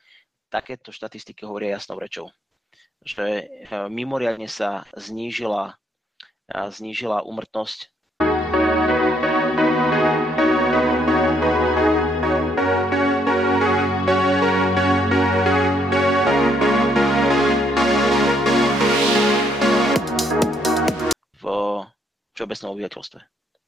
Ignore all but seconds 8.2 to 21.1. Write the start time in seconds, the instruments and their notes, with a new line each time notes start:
Already playing: string section D#2 D#3 G#3 F#4
8.53 supersaw synth D#4 F#4 C#5
8.88 string section D#3 B3, supersaw synth D#4 F#4 B4
9.23 supersaw synth D#4 F#4 C#5
9.57 supersaw synth D#4 F#4 B4
9.92 supersaw synth D#4 F#4 G#4
10.38 supersaw synth D#4 F#4 C#5
10.72 supersaw synth D#4 F#4 B4, string section G#4
11.07 supersaw synth D#4 F#4 C#5
11.42 supersaw synth D#4 F#4 B4
11.77 supersaw synth D#4 F#4 G#4
12.23 supersaw synth D#4 F#4 C#5
12.57 string section F#2 C#3 A#3 F#4, supersaw synth C#4 F#4 A#4
12.92 supersaw synth C#4 F#4 C#5
13.27 supersaw synth C#4 F#4 A#4
13.61 supersaw synth C#4 F#4 G#4
14.07 supersaw synth C#4 F#4 C#5
14.42 supersaw synth C#4 F#4 A#4
14.77 supersaw synth C#4 F#4 C#5
15.11 supersaw synth C#4 F#4 A#4
15.46 supersaw synth C#4 F#4 G#4
15.92 supersaw synth C#4 F#4 C#5
16.26 string section C#2 F4, supersaw synth G#3 A#3 C#4 F4 A#4
16.61 supersaw synth G#3 A#3 C#4 F4 C#5
16.96 supersaw synth G#3 A#3 C#4 F4 A#4
17.30 supersaw synth G#3 A#3 C#4 F4 G#4
17.76 supersaw synth G#3 A#3 C#4 F4 C#5
18.11 supersaw synth G#3 A#3 C#4 F4 A#4, string section G#3, noise sweep
18.46 supersaw synth G#3 A#3 C#4 F4 C#5
18.80 supersaw synth G#3 A#3 C#4 F4 A#4
19.15 supersaw synth G#3 A#3 C#4 F4 G#4
19.61 supersaw synth G#3 A#3 C#4 F4 C#5
19.96 string section D#2 D#3 A#3 F#4, supersaw synth F#4, kick, closed hi-hat, riser
20.07 closed hi-hat
20.19 open hi-hat
20.30 supersaw synth A#3 D#4 G#4, closed hi-hat
20.42 kick, closed hi-hat
20.53 closed hi-hat
20.65 supersaw synth A#3 D#4 F#4, open hi-hat
20.77 closed hi-hat
20.88 kick, closed hi-hat
21.00 supersaw synth A#3 D#4 F4, closed hi-hat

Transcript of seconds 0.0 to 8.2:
takéto štatistiky hovoria jasnou rečou. Že mimoriadne sa znížila, znížila umrtnosť